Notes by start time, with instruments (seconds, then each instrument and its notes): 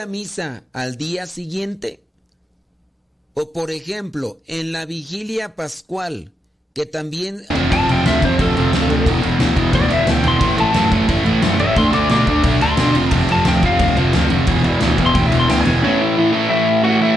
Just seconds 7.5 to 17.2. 7.54 picked electric bass F1, overdriven electric guitar F2 C3 F3, crash
7.71 picked electric bass F1, overdriven electric guitar F2 C3 F3, lead electric guitar A5, kick, crash
7.88 picked electric bass F1, overdriven electric guitar F2 C3 F3, lead electric guitar G5, crash
8.06 picked electric bass D2, overdriven electric guitar F2 C3 F3, lead electric guitar E5, snare, crash
8.22 picked electric bass F1, overdriven electric guitar F2 C3 F3, lead electric guitar C5, kick, crash
8.38 picked electric bass D2, overdriven electric guitar F2 C3 F3, lead electric guitar A4, kick, crash
8.56 picked electric bass F1, overdriven electric guitar F2 C3 F3, crash
8.72 picked electric bass D2, overdriven electric guitar F2 C3 F3, snare, crash
8.88 picked electric bass D2, overdriven electric guitar F2 C3 F3, crash
9.06 picked electric bass E1, overdriven electric guitar E2 B2 E3, kick, crash
9.22 picked electric bass E1, overdriven electric guitar E2 B2 E3, crash
9.39 picked electric bass D2, overdriven electric guitar E2 B2 E3, snare, crash
9.56 picked electric bass E1, overdriven electric guitar E2 B2 E3, kick, crash
9.72 picked electric bass D2, overdriven electric guitar E2 B2 E3, lead electric guitar D5, kick, crash
9.88 picked electric bass E1, overdriven electric guitar E2 B2 E3, crash
9.93 lead electric guitar E5
10.07 picked electric bass D2, overdriven electric guitar E2 B2 E3, lead electric guitar G5, snare, crash
10.23 picked electric bass E1, overdriven electric guitar E2 B2 E3, crash
10.28 lead electric guitar C6
10.40 picked electric bass A1, overdriven electric guitar A2 E3 A3, kick, crash
10.58 picked electric bass A1, overdriven electric guitar A2 E3 A3, lead electric guitar A5, crash
10.73 picked electric bass F#2, overdriven electric guitar A2 E3 A3, snare, crash
10.91 picked electric bass A1, overdriven electric guitar A2 E3 A3, kick, crash
11.08 picked electric bass F#1, overdriven electric guitar A2 E3 A3, kick, crash
11.25 picked electric bass A1, overdriven electric guitar A2 E3 A3, crash
11.42 picked electric bass F#2, overdriven electric guitar A2 E3 A3, snare, crash
11.59 picked electric bass A1, overdriven electric guitar A2 E3 A3, lead electric guitar E5, crash
11.76 picked electric bass D2, overdriven electric guitar D3 A3 D4, lead electric guitar C6, kick, crash
11.93 picked electric bass D2, overdriven electric guitar D3 A3 D4, lead electric guitar D6, crash
12.09 picked electric bass B2, overdriven electric guitar D3 A3 D4, lead electric guitar D6, snare, crash
12.27 picked electric bass D2, overdriven electric guitar D3 A3 D4, kick, crash
12.43 picked electric bass B1, overdriven electric guitar D3 A3 D4, kick, crash
12.60 picked electric bass D2, overdriven electric guitar D3 A3 D4, lead electric guitar C6, crash
12.77 picked electric bass B2, overdriven electric guitar D3 A3 D4, snare, crash
12.94 picked electric bass F1, overdriven electric guitar F2 C3 F3, crash
13.11 picked electric bass F1, overdriven electric guitar F2 C3 F3, lead electric guitar A5, kick, crash
13.28 picked electric bass F1, overdriven electric guitar F2 C3 F3, crash
13.32 lead electric guitar A5
13.45 picked electric bass D2, overdriven electric guitar F2 C3 F3, lead electric guitar G5, snare, crash
13.62 picked electric bass F1, overdriven electric guitar F2 C3 F3, lead electric guitar F5, kick, crash
13.79 picked electric bass D2, overdriven electric guitar F2 C3 F3, kick, crash
13.96 picked electric bass F1, overdriven electric guitar F2 C3 F3, crash
14.13 picked electric bass D2, overdriven electric guitar F2 C3 F3, snare, crash
14.30 picked electric bass F1, overdriven electric guitar F2 C3 F3, crash
14.47 picked electric bass E1, overdriven electric guitar E2 B2 E3, kick, crash
14.64 picked electric bass E1, overdriven electric guitar E2 B2 E3, crash
14.80 picked electric bass D2, overdriven electric guitar E2 B2 E3, snare, crash
14.97 picked electric bass E1, overdriven electric guitar E2 B2 E3, kick, crash
15.06 lead electric guitar C6
15.14 picked electric bass D2, overdriven electric guitar E2 B2 E3, lead electric guitar G5, kick, crash
15.26 lead electric guitar E5
15.32 picked electric bass E1, overdriven electric guitar E2 B2 E3, crash
15.40 lead electric guitar C6
15.48 picked electric bass D2, overdriven electric guitar E2 B2 E3, lead electric guitar G5, snare, crash
15.61 lead electric guitar G#5
15.65 picked electric bass E1, overdriven electric guitar E2 B2 E3, crash
15.82 overdriven electric guitar A2 E3 A3, lead electric guitar C#4 C#5
15.99 lead electric guitar E4 E5
16.17 overdriven electric guitar A2 E3 A3
16.32 overdriven electric guitar A2 E3 A3
16.49 overdriven electric guitar A2 E3 A3, lead electric guitar E4 E5
16.83 overdriven electric guitar A2 E3 A3, lead electric guitar F#4 F#5
17.00 overdriven electric guitar A2 E3 A3, lead electric guitar E4 E5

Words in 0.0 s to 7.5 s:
a misa al día siguiente? O por ejemplo, en la vigilia pascual, que también